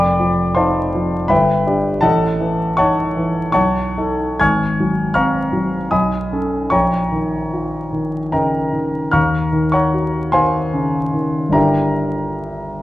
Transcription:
0.00 1.26 F1 medium
0.00 0.53 D5 medium
0.00 0.53 G5 medium
0.00 0.53 B5 medium
0.00 0.56 D6 medium
0.20 0.79 F3 soft
0.55 1.15 D#4 soft
0.55 1.26 C5 medium
0.55 1.26 F5 medium
0.55 1.26 A5 soft
0.55 1.29 C6 medium
0.95 1.30 F3 soft
1.28 2.02 G1 medium
1.28 2.00 B4 medium
1.28 2.00 E5 medium
1.28 2.00 G5 medium
1.28 2.03 B5 medium
1.67 2.00 D4 soft
1.67 2.01 G4 soft
2.01 3.51 A1 medium
2.01 2.74 A4 medium
2.01 2.74 D#5 medium
2.01 2.74 F#5 medium
2.01 2.77 A5 medium
2.40 3.01 E3 soft
2.77 3.40 D#4 soft
2.77 3.51 C#5 medium
2.77 3.51 F#5 medium
2.77 3.51 A5 medium
2.77 3.51 C#6 medium
3.16 3.56 E3 soft
3.52 4.37 B1 medium
3.52 4.36 C#5 medium
3.52 4.36 F#5 medium
3.52 4.36 A5 medium
3.52 4.39 C#6 medium
3.98 4.37 D#4 soft
3.98 4.37 A4 soft
4.40 5.90 G#1 soft
4.40 5.13 G#5 medium
4.40 5.13 C#6 medium
4.40 5.13 F6 medium
4.40 5.16 G#6 medium
4.80 5.40 F#3 soft
5.14 5.77 C4 soft
5.14 5.89 F5 medium
5.14 5.89 A#5 medium
5.14 5.89 C#6 medium
5.14 5.92 F6 medium
5.53 5.93 F#3 soft
5.91 6.70 B1 soft
5.91 6.68 D#5 soft
5.91 6.68 G#5 soft
5.91 6.68 B5 soft
5.91 6.72 D#6 medium
6.33 6.69 C#4 soft
6.33 6.69 A4 soft
6.70 9.11 A#1 soft
6.70 8.31 C#5 medium
6.70 8.31 G5 medium
6.70 8.31 A#5 medium
6.70 8.34 C#6 medium
7.12 7.79 D#3 soft
7.53 8.19 F4 soft
7.93 8.58 D#3 soft
8.32 8.74 C#3 soft
8.32 9.10 A#4 medium
8.32 9.11 D#5 soft
8.32 9.10 G5 soft
8.32 9.11 A#5 medium
8.72 9.14 D#3 soft
9.11 11.49 D#2 soft
9.11 9.71 F5 medium
9.11 9.71 A#5 medium
9.11 9.71 C#6 medium
9.11 9.74 F6 medium
9.53 10.18 D#3 soft
9.72 10.30 C#5 medium
9.72 10.30 F#5 medium
9.72 10.30 A#5 medium
9.72 10.33 C#6 medium
9.94 10.57 F#4 soft
10.32 10.97 D#3 soft
10.32 11.50 C5 medium
10.32 11.50 F5 medium
10.32 11.50 G#5 medium
10.32 11.53 C6 medium
10.73 11.13 C#3 soft
11.14 11.55 D#3 soft
11.49 12.82 G1 soft
11.49 12.82 D3 soft
11.49 12.82 D4 soft
11.49 12.82 E4 soft
11.49 12.82 A#5 medium
11.53 12.82 G4 soft
11.53 12.82 A#4 medium
11.53 12.82 E5 soft
11.53 12.82 G5 soft

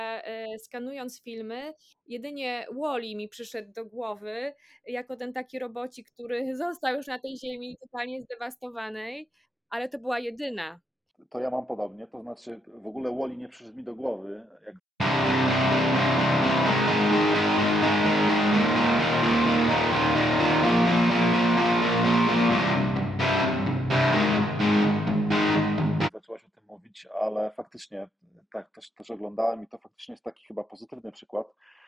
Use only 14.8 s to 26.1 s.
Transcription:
15.00 15.22 C2 medium
15.00 15.23 G2 medium
15.00 15.23 C3 medium
15.24 15.46 C2 medium
15.24 15.47 G2 medium
15.24 15.47 C3 medium
15.47 15.70 C2 medium
15.47 15.70 G2 medium
15.47 15.71 C3 medium
15.71 15.93 C2 medium
15.71 15.93 G2 medium
15.71 15.94 C3 medium
15.94 16.17 C2 medium
15.94 16.17 G2 medium
15.94 16.18 C3 medium
16.18 16.40 C2 medium
16.18 16.41 G2 medium
16.18 16.41 C3 medium
16.41 16.64 C2 medium
16.41 16.64 G2 medium
16.41 16.64 C3 medium
16.64 16.86 G#2 medium
16.64 16.87 D#3 medium
16.64 16.87 G#3 loud
16.87 17.10 G#2 medium
16.87 17.11 D#3 medium
16.87 17.11 G#3 medium
17.11 17.33 G#2 medium
17.11 17.33 D#3 medium
17.11 17.34 G#3 medium
17.34 17.57 G#2 medium
17.34 17.57 D#3 medium
17.34 17.58 G#3 medium
17.58 17.81 G#2 medium
17.58 17.81 D#3 medium
17.58 17.82 G#3 medium
17.82 18.04 G#2 medium
17.82 18.04 D#3 medium
17.82 18.05 G#3 medium
18.05 18.28 G#2 medium
18.05 18.28 D#3 medium
18.05 18.29 G#3 medium
18.29 18.51 G#2 medium
18.29 18.51 D#3 medium
18.29 18.52 G#3 loud
18.52 18.74 D#2 medium
18.52 18.74 A#2 medium
18.52 18.75 D#3 loud
18.75 18.98 D#2 medium
18.75 18.98 A#2 medium
18.75 18.99 D#3 medium
18.99 19.21 D#2 medium
18.99 19.22 A#2 medium
18.99 19.22 D#3 medium
19.22 19.44 D#2 medium
19.22 19.45 A#2 medium
19.22 19.45 D#3 loud
19.45 19.67 D#2 medium
19.45 19.68 A#2 medium
19.45 19.68 D#3 medium
19.69 19.91 D#2 medium
19.69 19.91 A#2 medium
19.69 19.91 D#3 medium
19.92 20.14 D#2 medium
19.92 20.14 A#2 medium
19.92 20.15 D#3 medium
20.15 20.38 D#2 medium
20.15 20.38 A#2 loud
20.15 20.38 D#3 medium
20.39 20.61 D#2 medium
20.39 20.62 A#2 medium
20.39 20.62 D#3 medium
20.63 20.85 A#2 medium
20.63 20.86 F3 medium
20.63 20.86 A#3 medium
20.86 21.09 A#2 medium
20.86 21.09 F3 medium
20.86 21.09 A#3 medium
21.10 21.32 A#2 medium
21.10 21.32 F3 medium
21.10 21.33 A#3 medium
21.33 21.56 A#2 medium
21.33 21.56 F3 medium
21.33 21.56 A#3 medium
21.57 21.80 A#2 medium
21.57 21.80 F3 medium
21.57 21.81 A#3 medium
21.81 22.03 A#2 medium
21.81 22.03 F3 medium
21.81 22.03 A#3 medium
22.04 22.26 A#2 medium
22.04 22.26 F3 medium
22.04 22.27 A#3 loud
22.27 22.49 A#2 medium
22.27 22.49 F3 medium
22.27 22.50 A#3 medium
22.50 22.72 C2 medium
22.50 22.72 G2 medium
22.50 22.72 C3 medium
22.74 22.95 C2 medium
22.74 22.95 G2 medium
22.96 23.17 C2 medium
22.96 23.18 G2 medium
23.19 23.42 C2 medium
23.19 23.42 G2 medium
23.19 23.42 C3 loud
23.44 23.65 C2 medium
23.44 23.65 G2 medium
23.66 23.88 C2 medium
23.66 23.88 G2 medium
23.91 24.13 C2 medium
23.91 24.13 G2 medium
23.91 24.13 C3 medium
24.13 24.35 G#2 medium
24.13 24.36 D#3 medium
24.13 24.36 G#3 medium
24.37 24.58 G#2 medium
24.37 24.58 D#3 medium
24.60 24.82 G#2 medium
24.60 24.83 D#3 medium
24.60 24.83 G#3 medium
24.84 25.05 G#2 medium
24.84 25.05 D#3 medium
25.07 25.28 G#2 medium
25.07 25.29 D#3 medium
25.31 25.53 G#2 medium
25.31 25.53 D#3 medium
25.31 25.53 G#3 medium
25.55 25.75 G#2 medium
25.55 25.76 D#3 medium
25.78 25.99 G#2 medium
25.78 25.99 D#3 medium
26.01 26.10 D#2 medium
26.01 26.10 A#2 medium
26.01 26.10 D#3 medium

